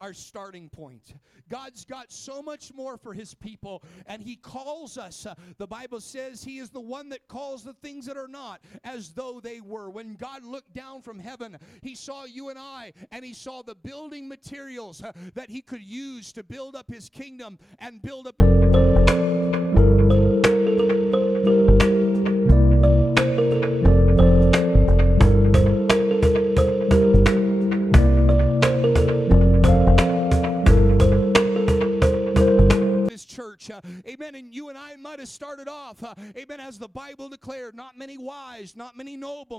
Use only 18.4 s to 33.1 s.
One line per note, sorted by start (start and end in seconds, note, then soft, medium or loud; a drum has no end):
18.40 18.91 F1 loud
18.40 18.66 F3 medium
18.40 18.67 C4 medium
18.40 18.68 A4 medium
18.40 18.70 A4 medium
18.40 18.69 D5 medium
18.69 19.46 F3 medium
18.69 19.47 C4 medium
18.69 cajon slap soft
18.74 19.49 A4 medium
18.74 19.26 C5 medium
18.74 19.50 D5 medium
18.96 19.06 F1 medium
18.96 cajon slap soft
19.07 cajon slap medium
19.42 cajon slap soft
19.72 20.73 G3 medium
19.72 20.74 E4 medium
19.76 20.27 G1 loud
19.76 20.75 A4 medium
19.76 20.76 A#4 medium
19.76 cajon slap soft
20.10 20.40 C5 medium
20.10 cajon slap soft
20.44 20.63 A#4 medium
20.44 cajon slap loud
20.67 20.77 A4 medium
20.78 21.09 A#4 medium
20.78 cajon slap soft
21.12 21.43 C5 medium
21.12 cajon slap soft
21.43 22.20 G3 medium
21.43 22.21 E4 medium
21.43 21.98 A#4 medium
21.43 cajon slap soft
21.48 22.22 G4 medium
21.48 22.23 A#4 medium
21.68 21.79 G1 medium
21.68 cajon slap soft
21.80 cajon slap medium
22.15 cajon slap soft
22.45 23.46 C3 medium
22.45 23.47 A#3 medium
22.49 23.00 C2 medium
22.49 23.48 E4 medium
22.49 23.49 D5 medium
22.49 cajon slap soft
22.83 23.13 D5 medium
22.83 cajon slap soft
23.17 23.36 C5 medium
23.17 cajon slap loud
23.38 23.49 A#4 medium
23.51 24.15 A4 medium
23.51 cajon slap soft
23.81 24.16 F1 loud
23.81 24.12 F3 medium
23.81 24.13 C4 medium
23.81 cajon slap soft
23.86 24.14 A4 medium
23.86 24.15 D5 medium
24.16 24.50 F1 medium
24.16 24.92 F3 medium
24.16 24.94 C4 medium
24.16 24.71 C5 medium
24.16 cajon slap soft
24.21 24.95 A4 medium
24.21 24.96 D5 medium
24.41 cajon slap soft
24.53 cajon slap medium
24.75 24.86 G1 medium
24.88 25.18 F1 medium
24.88 cajon slap soft
25.10 cajon slap soft
25.17 25.72 G1 medium
25.17 26.18 G3 medium
25.17 26.19 E4 medium
25.17 cajon bass loud
25.22 26.21 A4 medium
25.22 26.22 A#4 medium
25.54 25.85 C5 medium
25.54 cajon bass medium
25.90 26.08 A#4 medium
25.90 cajon slap medium
25.90 cajon slap loud
26.11 26.22 A4 medium
26.23 26.54 A#4 medium
26.23 cajon bass medium
26.57 26.92 C5 medium
26.57 cajon bass medium
26.89 27.65 G3 medium
26.89 27.66 E4 medium
26.89 27.44 A#4 medium
26.89 cajon bass medium
26.93 27.67 G4 medium
26.93 27.69 A#4 medium
27.14 27.25 G1 medium
27.14 cajon slap soft
27.26 cajon slap medium
27.61 cajon slap soft
27.91 28.45 C2 medium
27.91 28.92 C3 medium
27.91 28.93 A#3 medium
27.91 cajon bass loud
27.96 28.94 E4 medium
27.96 28.95 D5 medium
28.29 28.59 D5 medium
28.29 cajon slap soft
28.62 28.82 C5 medium
28.62 cajon slap medium
28.62 cajon slap loud
28.84 28.95 A#4 medium
28.95 29.61 A4 medium
28.95 cajon bass medium
29.27 29.82 F1 loud
29.27 29.57 F3 medium
29.27 29.59 C4 medium
29.27 cajon slap soft
29.32 29.60 A4 medium
29.32 29.61 D5 medium
29.62 30.38 F3 medium
29.62 30.39 C4 medium
29.62 30.16 C5 medium
29.62 cajon bass medium
29.66 30.40 A4 medium
29.66 30.41 F5 medium
29.87 29.97 F1 medium
29.87 cajon slap soft
29.98 cajon slap medium
30.31 cajon bass medium
30.63 31.18 G1 medium
30.63 31.64 G3 medium
30.63 31.65 E4 medium
30.63 cajon bass loud
30.68 31.66 A4 medium
30.68 31.68 A#4 medium
31.00 31.31 C5 medium
31.00 cajon bass medium
31.35 31.54 A#4 medium
31.35 cajon slap loud
31.56 31.67 A4 medium
31.68 32.02 A#4 medium
31.68 cajon bass medium
32.02 32.33 C5 medium
32.02 cajon bass medium
32.34 33.09 G3 medium
32.34 33.09 E4 medium
32.34 32.89 A#4 medium
32.34 cajon bass medium
32.39 33.09 A#4 medium
32.39 33.09 C5 medium
32.59 32.70 G1 medium
32.59 cajon slap soft
32.70 cajon slap medium
32.70 cajon slap loud
33.05 cajon slap soft